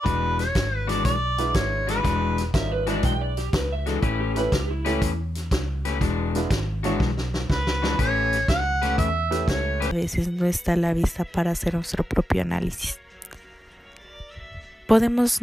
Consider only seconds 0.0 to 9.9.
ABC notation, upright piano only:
X:1
M:4/4
L:1/8
Q:"Swing" 1/4=121
K:Emix
V:1 name="Upright piano"
z4 z [G,DEFB]3 | z2 [=G,C^D=F^A] [^G,=DE^FB]2 z3 | z [A,CE=GB] z [A,CEGA] z4 | z [G,DEFB] z [G,DEFc] z4 |
z4 z [A,CE=GB]3 |]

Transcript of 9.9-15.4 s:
veces no está a la vista para hacer nuestro propio análisis. Podemos